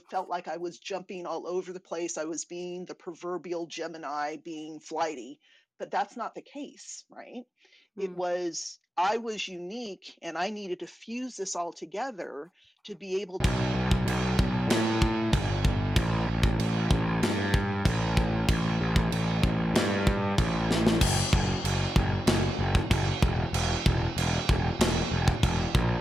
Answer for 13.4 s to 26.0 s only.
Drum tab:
CC |x---x---x---x---|x---x---x---x---|x---x---x---x---|x---x---x---x---|
SD |--------o-------|--------o-------|--------o-----oo|--------o-------|
BD |o--o--o---o-o-o-|o--o--o---o-o-o-|o--o--o---o-o---|o-o---o----oo-o-|

CC |x---x---x---x---|
SD |--------o-------|
BD |--o---o----oo-o-|